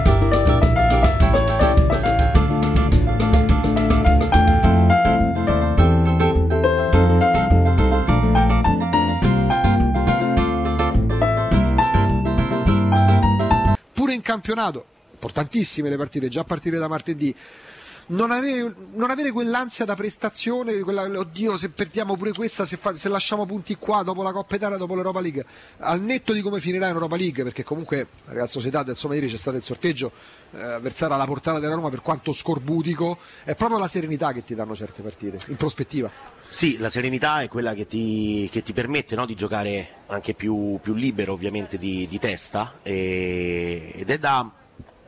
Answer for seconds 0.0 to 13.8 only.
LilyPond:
<<
  \new Staff \with { instrumentName = "Grand piano" } { \time 4/4 \key d \minor \tempo 4 = 105 e''8 d''8 e''16 f''8 e''8 cis''8 d''8 e''16 f''8~ | f''2~ f''8 e''8 f''8 g''8~ | \key f \major g''8 f''4 d''4. r8 c''8~ | c''8 f''2 g''8 a''8 bes''8~ |
bes''8 g''4 f''4. r8 e''8~ | e''8 a''2 g''8 bes''8 a''8 | }
  \new Staff \with { instrumentName = "Cavaquinho" } { \time 4/4 \key d \minor <g' bes' d'' e''>8 <g' bes' d'' e''>16 <g' bes' d'' e''>16 r16 <bes' d'' e''>16 <g' bes' d'' e''>16 <bes' d'' e''>16 <e' a' cis'' g''>8 <e' a' cis'' g''>16 <e' a' cis'' g''>16 r16 <a' cis'' g''>8 <a' cis'' g''>16 | <d' a' d'' f''>8 <d' a' d'' f''>16 <d' a' d'' f''>16 r16 <a' d'' f''>16 <d' a' d'' f''>16 <a' d'' f''>16 <d' a' d'' f''>8 <d' a' d'' f''>16 <d' a' d'' f''>16 r16 <a' d'' f''>8 <a' d'' f''>16 | \key f \major <e' a' c'' f''>8 <e' a' c'' f''>16 <e' a' c'' f''>16 r16 <a' c'' f''>16 <e' a' c'' f''>16 <a' c'' f''>16 <a' c'' e'' g''>8 <a' c'' e'' g''>16 <a' c'' e'' g''>16 r16 <c'' e'' g''>8 <c'' e'' g''>16 | <ees' a' c'' f''>8 <ees' a' c'' f''>16 <ees' a' c'' f''>16 r16 <a' c'' f''>16 <ees' a' c'' f''>16 <a' c'' f''>16 <a' d'' f'' bes''>8 <a' d'' f'' bes''>16 <a' d'' f'' bes''>16 r16 <d'' f'' bes''>8 <d'' f'' bes''>16 |
<f' bes' c'' f''>8 <f' bes' c'' f''>16 <f' bes' c'' f''>16 r16 <bes' c'' f''>16 <f' bes' c'' f''>16 <bes' c'' f''>16 <f' a' c'' d''>8 <f' a' c'' d''>16 <f' a' c'' d''>16 r16 <a' c'' d''>8 <a' c'' d''>16 | <e' bes' c'' e''>8 <e' bes' c'' e''>16 <e' bes' c'' e''>16 r16 <bes' c'' e''>16 <e' bes' c'' e''>16 <bes' c'' e''>16 <e' bes' c'' e''>8 <e' bes' c'' e''>16 <e' bes' c'' e''>16 r16 <bes' c'' e''>8 <bes' c'' e''>16 | }
  \new Staff \with { instrumentName = "Nylon-string guitar" } { \time 4/4 \key d \minor << { <d' e' bes'>16 <d' e' bes'>8 <d' e' bes'>8. <d' e' bes'>16 r16 <g cis' e'>8 r16 <g cis' e'>8. <g cis' e'>16 r16 | <a d' f'>16 <a d' f'>8. <a d' f'>8 <a d' f'>8. <a d' f'>8. <a d' f'>16 r16 <a d' f'>16 r16 | \key f \major <a c' e'>8 r16 <a c' e'>8 <a c' e'>8. <c' g' a'>8. <c' g' a'>8 <c' g' a'>8. | <c' ees' a'>16 <c' ees' a'>8. <c' ees' a'>16 r16 <c' ees' a'>16 r16 <f a d'>16 <f a d'>8. <f a d'>16 r16 <f a d'>16 r16 |
<g bes f'>8 r16 <g bes f'>8 <g bes f'>8 <a c' f'>4 <a c' f'>8 <a c' f'>8. | <g bes e'>8 r16 <g bes e'>8 <g bes e'>8 <g bes e'>16 <g bes e'>8. <g bes e'>8 <g bes e'>8. | } \\ { g4 g4 a,4 e4 | d4 a,4 d4 a,4 | f4 c4 e4 e4 | f4 c4 bes,4 f,4 |
c4 g,4 d4 a,4 | c4 g,4 c4 g,4 | } >> }
  \new Staff \with { instrumentName = "Upright bass" } { \clef bass \time 4/4 \key d \minor g,,8. bes,,16 bes,,8. g,,16 a,,4 a,,4 | d,8. a,,16 a,,8. d,16 a,,4 d,8 e,8 | \key f \major f,8 r16 c,16 f,8 ees,8 e,4 e,4 | f,8 r16 c,16 f,8 c,8 bes,,4 f,4 |
c,8 r16 g,16 c,8 c8 d,4 a,,4 | c,8 r16 g,16 c,8 c8 g,4 g,8 a,16 g,16 | }
  \new DrumStaff \with { instrumentName = "Drums" } \drummode { \time 4/4 <bd cymr ss>8 <cymr ss>16 <bd cymr>16 <bd cymr ss>8 <cymr ss>16 <bd cymr ss>16 <bd cymr>16 ss16 cymr16 <bd cymr ss>16 <bd cymr>16 ss16 <cymr ss>16 <bd cymr>16 | <bd cymr ss>8 <cymr ss>16 <bd cymr>16 <bd cymr ss>8 <cymr ss>16 <bd cymr ss>16 <bd cymr>16 ss16 cymr16 <bd cymr ss>16 <bd cymr>16 ss16 <cymr ss>16 <bd cymr>16 | r4 r4 r4 r4 | r4 r4 r4 r4 |
r4 r4 r4 r4 | r4 r4 r4 r4 | }
>>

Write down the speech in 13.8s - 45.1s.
pure in campionato importantissime le partite già a partire da martedì non avere, non avere, quell'ansia da prestazione, quella, oddio se perdiamo pure questa, se, fa, se, lasciamo punti qua dopo la Coppa Italia, dopo l'Europa League, al netto di come finirà in Europa League, perché comunque Real Sociedad, insomma ieri c'è stato il sorteggio, eh, avversario alla portata della Roma per quanto scorbutico, è proprio la serenità che ti danno certe partite, in prospettiva. Sì, la serenità è quella che ti, che ti permette no, di giocare anche più, più libero ovviamente di, di testa e, ed è da